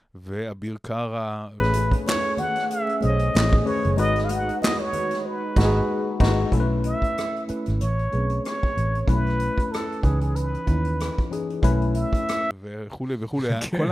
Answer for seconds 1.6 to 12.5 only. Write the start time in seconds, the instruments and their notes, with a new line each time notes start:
Already playing: fingered electric bass A1, tine electric piano A3 C#4 G#4 B4, analog synth pad A3 C#4 G#4, muted trumpet B4
1.60 snare, closed hi-hat, muted conga
1.73 closed hi-hat, high conga
1.91 kick, closed hi-hat
2.06 muted trumpet C#5, snare, clap, closed hi-hat, high conga
2.25 muted conga
2.37 muted trumpet F#5, closed hi-hat, high conga, low conga
2.56 snare, closed hi-hat
2.70 muted trumpet E5, closed hi-hat
2.87 closed hi-hat, muted conga
3.01 fingered electric bass B1, tine electric piano A3 C#4 G#4 C5, muted trumpet D#5, closed hi-hat, high conga
3.10 tine electric piano C#5
3.19 closed hi-hat
3.34 fingered electric bass A1, snare, clap, closed hi-hat, muted conga
3.51 kick, high conga
3.65 tine electric piano A3 C#4 G#4 B4, muted trumpet C#5, open hi-hat, low conga
3.83 fingered electric bass F#1, closed hi-hat, low conga
3.97 fingered electric bass G#1, tine electric piano G#3 D#4 F#4 B4, analog synth pad D#4 F#4 B4, muted trumpet D#5, closed hi-hat, muted conga
4.16 snare, closed hi-hat, muted conga
4.25 muted trumpet F5
4.29 muted trumpet F#5, closed hi-hat, high conga
4.49 closed hi-hat
4.62 muted trumpet D#5, snare, clap, closed hi-hat, muted conga, high conga
4.80 muted trumpet C#5, muted conga
4.93 closed hi-hat, high conga, low conga
5.11 snare, closed hi-hat
5.26 muted trumpet B4
5.56 fingered electric bass G#1, tine electric piano G#3 D#4 F#4, kick, snare, crash
5.65 tine electric piano G#4
6.20 fingered electric bass G#1, tine electric piano G#3 D#4 F#4 B4, kick, snare, crash
6.52 fingered electric bass B1, tine electric piano A3 C#4 E4 A4, kick, closed hi-hat
6.60 tine electric piano B4
6.84 muted trumpet E5, closed hi-hat
7.02 muted fingered electric bass stroke, kick, closed hi-hat
7.18 cross-stick, closed hi-hat
7.36 closed hi-hat
7.48 tine electric piano A3 C#4 E4 B4, muted fingered electric bass stroke, closed hi-hat
7.66 fingered electric bass G#1, cross-stick, closed hi-hat
7.81 fingered electric bass A1, muted trumpet C#5, closed hi-hat
7.99 closed hi-hat
8.12 fingered electric bass B1, tine electric piano A3 C4 G#4 B4, closed hi-hat
8.19 tine electric piano C#4
8.30 closed hi-hat
8.45 muted trumpet C#5, cross-stick, closed hi-hat
8.63 kick
8.77 fingered electric bass A1, closed hi-hat
8.95 closed hi-hat
9.07 fingered electric bass B1, tine electric piano A3 C#4 E4 B4, muted trumpet B4, kick, closed hi-hat
9.26 cross-stick, closed hi-hat
9.40 closed hi-hat
9.58 muted fingered electric bass stroke, kick, closed hi-hat
9.72 muted trumpet A4, cross-stick, closed hi-hat
9.92 closed hi-hat
10.02 fingered electric bass C#2, tine electric piano E3 C#4 D#4 B4, muted trumpet G#4, kick, closed hi-hat
10.21 muted trumpet G#4, closed hi-hat
10.36 muted trumpet B4, closed hi-hat
10.54 closed hi-hat
10.67 fingered electric bass D#2, tine electric piano C#4 D#4 E4 B4, kick, closed hi-hat
10.85 closed hi-hat
11.00 cross-stick, closed hi-hat
11.18 kick, closed hi-hat
11.31 tine electric piano E3 C#4 D#4 G#4, closed hi-hat
11.50 closed hi-hat
11.62 fingered electric bass B1, tine electric piano A3 C#4 E4 B4, kick, closed hi-hat
11.82 closed hi-hat
11.95 muted trumpet E5, closed hi-hat
12.13 muted fingered electric bass stroke, kick, closed hi-hat
12.28 cross-stick, closed hi-hat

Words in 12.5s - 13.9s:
וכולי וכולי, כל